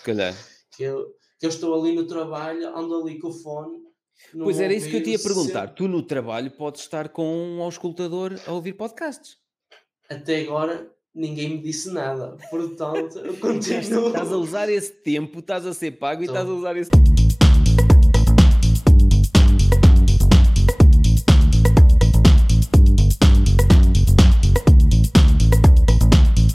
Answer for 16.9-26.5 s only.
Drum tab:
HH |xxoxxxoxxxoxxxox|xxoxxxoxxxoxxxox|xxoxxxoxxxoxxxox|xxoxxxoxxxoxxxox|
SH |xx-xxx-xxx-xxx-x|xx-xxx-xxx-xxx-x|xx-xxx-xxx-xxx-x|xx-xxx-xxx-xxx-x|
SD |----o--r--r-o---|----o--ro---o--r|----o--r--r-o---|----o--ro---o--r|
BD |o---o---o---o---|o---o---o---o---|o---o---o---o---|o---o---o---o---|

HH |xxoxxxoxxxoxxxox|
SH |xx-xxx-xxx-xxx-x|
SD |----o--r--r-o---|
BD |o---o---o---o---|